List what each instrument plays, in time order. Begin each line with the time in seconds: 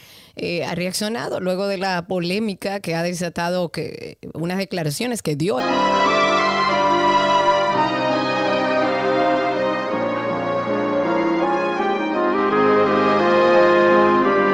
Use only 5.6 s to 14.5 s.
Already playing: cello section G#2, grand piano G#2 D#3 C4 F4 C5, harp G#2 D#3 F3 C4 F4 C5, violin section G#5
5.70 grand piano G2, cello section G2, harp G2, viola section G3 F4, violin section E5 B5
6.06 grand piano D3, harp D3, violin section D6
6.38 grand piano G3, harp F4, violin section C6
6.71 grand piano F4, harp G4, violin section D5 B5
7.05 grand piano D5, harp D5, violin section E5
7.40 grand piano G3, harp F4, violin section D5
7.74 grand piano C2, cello section C3, harp C3, viola section G3 D#4, violin section D#5 A#5
8.10 grand piano G2, harp C4, violin section G#5
8.46 grand piano G3, harp D#4, violin section G5
8.81 grand piano D#4, harp G4, violin section C5 F5
9.18 grand piano C5, harp C5
9.55 grand piano G3, harp D#4, violin section D#5
9.90 grand piano A#1, cello section A#2, harp A#2, viola section F3 G#3, violin section C#5
10.30 grand piano F2, harp F3
10.66 grand piano G#3, clarinet D4
11.04 grand piano F3, clarinet E4, harp A#4, violin section F5
11.41 clarinet F4, grand piano C#5, harp C#5, violin section G#5
11.78 grand piano G#3, clarinet G4, violin section G5
11.99 clarinet D#4
12.14 double bass section G#1, harp G#2, cello section G#2, grand piano G#2, viola section C4, clarinet F4, violin section C5 D#5 G#5
12.34 clarinet G4
12.50 harp D#3, grand piano D#3, clarinet G#4
12.84 grand piano G#3, harp F4, clarinet G4
13.20 viola section A#3, grand piano F4, clarinet F4, harp C5
13.55 viola section G#3, harp G#4, grand piano C5
13.89 grand piano G#3, harp G#3, viola section C4
14.22 double bass section G1, cello section G2, harp G2, grand piano G2, viola section G3, clarinet G4, violin section F5 B5
14.27 violin section D5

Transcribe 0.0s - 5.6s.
eh, ha reaccionado luego de la polémica que ha desatado que unas declaraciones que dio